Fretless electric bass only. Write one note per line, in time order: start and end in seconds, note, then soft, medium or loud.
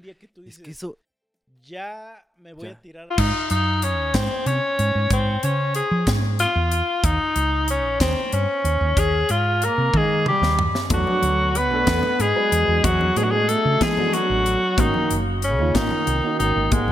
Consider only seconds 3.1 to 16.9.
3.18 3.31 G#2 loud
3.51 3.99 F#2 medium
3.99 4.11 D#2 medium
4.14 4.27 G#2 medium
4.46 4.59 C3 medium
4.79 4.91 G#2 medium
4.95 5.08 G#2 medium
5.11 5.36 G#2 loud
5.44 5.81 C#3 medium
5.91 6.04 F3 medium
6.07 6.45 G#2 medium
6.56 6.81 E2 medium
7.04 7.17 D#2 loud
7.36 7.84 C#2 medium
7.84 7.97 A#1 medium
8.01 8.13 D#2 medium
8.33 8.45 G2 medium
8.64 8.77 D#2 medium
8.81 8.94 D#2 medium
8.97 9.22 D#2 loud
9.30 9.67 G#2 medium
9.78 9.90 C3 medium
9.94 10.32 D#3 medium
10.42 10.67 D#2 medium
10.90 11.03 E2 loud
11.22 11.71 D2 medium
11.71 11.84 B1 medium
11.87 12.00 E2 medium
12.19 12.32 G#2 medium
12.52 12.65 E2 medium
12.68 12.81 E2 medium
12.84 13.10 E2 loud
13.16 13.54 A2 medium
13.65 13.78 C#3 medium
13.81 14.19 E3 medium
14.30 14.55 A1 medium
14.78 14.91 G#1 loud
15.11 15.60 F#1 medium
15.60 15.72 D#2 medium
15.75 15.88 G#1 medium
16.07 16.20 C2 medium
16.40 16.52 G#1 medium
16.56 16.69 G#1 medium
16.72 16.91 G#1 loud